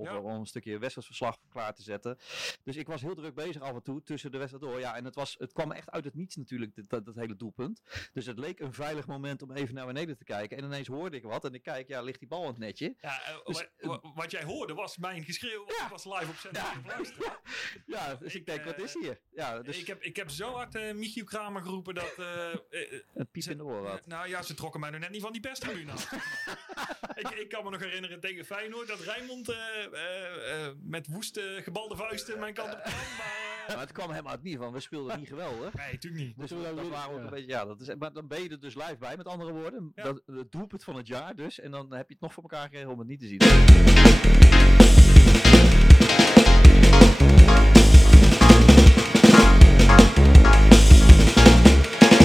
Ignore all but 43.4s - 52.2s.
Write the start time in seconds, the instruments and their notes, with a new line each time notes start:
43.40 synth stab C4 D#4 F4 G#4, snare, ride
43.45 snare, ride
43.49 detuned saw bass F1, ride
43.68 detuned saw bass F1, kick, ride
43.87 snare, ride
43.96 synth stab C4 D#4 F4 G#4
44.05 snare, ride
44.24 detuned saw bass D#1, ride
44.34 ride
44.42 detuned saw bass F#1, kick, ride
44.52 synth stab C4 D#4 F4 G#4
44.60 ride
44.80 snare, open hi-hat
44.98 kick, ride
45.16 kick, ride
45.26 snare
45.35 snare, ride
45.45 detuned saw bass A#1, synth stab C4 D#4 F4 G#4, snare
45.53 snare, ride
45.64 snare
45.71 detuned saw bass D#1, ride
45.81 ride
45.90 kick, ride
46.00 snare
46.09 synth stab C4 D#4 F4 G#4, ride
46.19 synth stab C4 D#4 F4 G#4, snare
46.27 ride
46.37 snare
46.45 detuned saw bass F1, synth stab C4 D#4 F4 G#4, ride
46.65 detuned saw bass F#1, kick, ride
46.83 snare, ride
46.93 synth stab A#3 C#4 F4 G#4
47.01 snare, ride
47.20 detuned saw bass C#2, ride
47.29 ride
47.38 detuned saw bass G#1, kick, ride
47.48 synth stab A#3 C#4 F4 G#4
47.57 ride
47.75 snare, open hi-hat
47.94 kick, ride
48.13 kick, ride
48.22 snare
48.31 snare, ride
48.41 detuned saw bass A#1, synth stab A#3 C#4 F4 G#4, snare
48.49 snare, ride
48.60 snare
48.68 detuned saw bass C#2, snare, ride
48.77 snare, ride
48.86 kick, ride
48.97 snare
49.05 ride
49.15 snare
49.24 snare, ride
49.28 snare, ride
49.33 synth stab A#3 C#4 F4 G#4, snare, ride
49.37 snare, ride
49.42 detuned saw bass F#1, ride
49.61 detuned saw bass F#1, kick, ride
49.79 snare, ride
49.89 synth stab A#3 C#4 F4 G#4
49.98 snare, ride
50.16 detuned saw bass C#2, ride
50.25 ride
50.35 detuned saw bass G#1, kick, ride
50.45 synth stab A#3 C#4 F4 G#4
50.53 ride
50.72 snare, open hi-hat
50.90 kick, ride
51.09 kick, ride
51.19 snare
51.27 snare, ride
51.37 detuned saw bass A#1, synth stab A#3 C#4 F4 G#4, snare
51.45 snare, ride
51.55 snare
51.64 detuned saw bass C#2, snare, ride
51.84 ride
51.93 ride
52.01 synth stab A#3 C#4 F4 G#4, snare, ride
52.11 synth stab A#3 C#4 F4 G#4, snare, ride
52.20 detuned saw bass D#2, snare, ride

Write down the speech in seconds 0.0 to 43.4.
Of Ja. om een stukje wedstrijdverslag klaar te zetten. Dus ik was heel druk bezig af en toe tussen de wedstrijd door. Ja, en het, was, het kwam echt uit het niets natuurlijk, dit- dat, dat hele doelpunt. Dus het leek een veilig moment om even naar beneden te kijken. En ineens hoorde ik wat. En ik kijk, ja, ligt die bal in het netje. ja Dus, wa- wa- wat jij hoorde was mijn geschreeuw. Ja. Ik was live op zender. Ja. Ja, dus ik, Ik, denk, wat eh, is hier? Ja, dus Ik, heb, ik heb zo hard eh Michiel Kramer geroepen dat... eh, eh, een piep in de oren had. Nou ja, ze trokken mij nog net niet van die perstribune af. ik, ik kan me nog herinneren tegen Feyenoord dat Rijnmond eh, eh, eh, met woeste gebalde vuisten mijn kant op kwam. Maar, eh, Maar het kwam helemaal uit niet van, we speelden niet geweldig. nee, natuurlijk niet. Dus dat, waren ook ja. een beetje, ja, dat is, maar dan ben je er dus live bij, met andere woorden. Ja. Dat, het doelpunt van het jaar dus. En dan heb je het nog voor elkaar gekregen om het niet te zien.